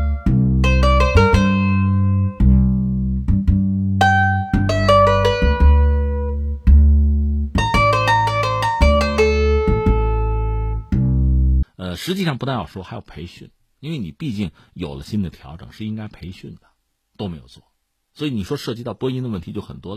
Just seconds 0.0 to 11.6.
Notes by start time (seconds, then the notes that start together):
Already playing: D2 F5
0.26 C2
0.64 C5
0.83 D5
1.00 C5
1.15 G2 A#4
1.33 G2 C5
2.40 C2
3.28 G2
3.47 G2
4.01 G5
4.53 G1
4.69 E5
4.88 D5
5.07 B4
5.25 B4
5.42 D2
5.60 D2
6.67 D2
7.55 A1 A#5
7.74 A1 D5
7.93 C5
8.07 A#5
8.27 D5
8.43 C5
8.62 A#5
8.81 D2 D5
9.01 C5
9.18 A4
9.67 A1
9.86 A1
10.92 C2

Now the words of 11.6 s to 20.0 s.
呃，实际上不但要说，还要培训，因为你毕竟有了新的调整，是应该培训的。都没有做，所以你说涉及到波音的问题就很多。